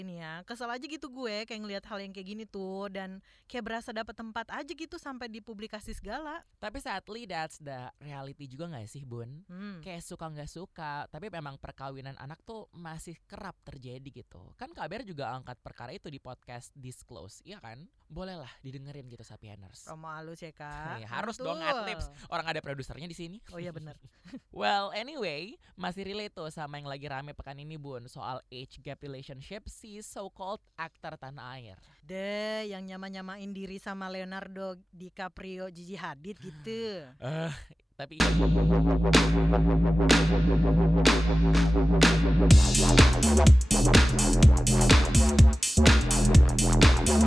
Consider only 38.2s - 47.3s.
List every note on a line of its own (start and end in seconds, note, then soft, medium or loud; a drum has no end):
38.20 42.49 A1 medium
39.15 snare loud
40.11 snare loud
41.07 snare loud
41.55 snare soft
42.03 snare loud
42.51 42.73 E1 medium
42.51 kick loud
42.51 closed hi-hat medium
42.51 crash loud
42.65 closed hi-hat soft
42.75 43.21 E1 loud
42.75 open hi-hat loud
42.89 closed hi-hat medium
42.99 kick loud
42.99 snare loud
42.99 closed hi-hat medium
43.13 closed hi-hat soft
43.23 43.45 D2 medium
43.23 open hi-hat loud
43.37 closed hi-hat medium
43.47 kick loud
43.47 closed hi-hat medium
43.61 closed hi-hat soft
43.70 44.07 E1 loud
43.70 open hi-hat loud
43.85 closed hi-hat medium
43.95 kick loud
43.95 snare loud
43.95 closed hi-hat medium
44.09 44.41 E1 loud
44.09 closed hi-hat soft
44.19 open hi-hat loud
44.33 closed hi-hat medium
44.43 44.65 E1 medium
44.43 kick loud
44.43 closed hi-hat medium
44.57 closed hi-hat soft
44.67 44.89 E1 loud
44.67 open hi-hat loud
44.81 open hi-hat medium
44.91 45.13 E1 loud
44.91 kick loud
44.91 snare loud
44.91 closed hi-hat medium
45.05 closed hi-hat soft
45.15 45.51 D2 loud
45.15 kick medium
45.15 open hi-hat loud
45.29 closed hi-hat medium
45.39 kick loud
45.39 closed hi-hat medium
45.53 closed hi-hat soft
45.63 open hi-hat loud
45.77 45.99 D2 loud
45.77 closed hi-hat medium
45.87 kick loud
45.87 snare loud
45.87 closed hi-hat medium
46.01 46.33 E1 loud
46.01 closed hi-hat soft
46.11 open hi-hat loud
46.25 closed hi-hat medium
46.35 46.57 E1 loud
46.35 kick loud
46.35 closed hi-hat medium
46.49 closed hi-hat soft
46.58 47.05 E1 medium
46.58 open hi-hat loud
46.73 closed hi-hat medium
46.83 kick loud
46.83 snare loud
46.83 closed hi-hat medium
46.97 closed hi-hat soft
47.06 47.26 D2 medium
47.06 open hi-hat loud
47.21 closed hi-hat medium